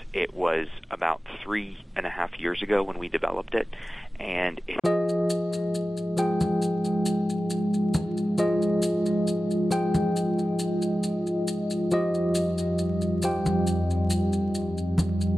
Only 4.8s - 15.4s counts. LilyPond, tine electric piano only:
\new Staff \with { instrumentName = "Tine electric piano" } { \time 4/4 \key f \minor \tempo 4 = 68 <f f' aes' ees''>4. <f f' aes' g''>2~ <f f' aes' g''>8 | <f f' aes' ees''>4. <f f' aes' g''>2~ <f f' aes' g''>8 | <f f' g' ees''>4. <f f' g' g''>2~ <f f' g' g''>8 | }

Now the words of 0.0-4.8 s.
it was about three and a half years ago when we developed it, and it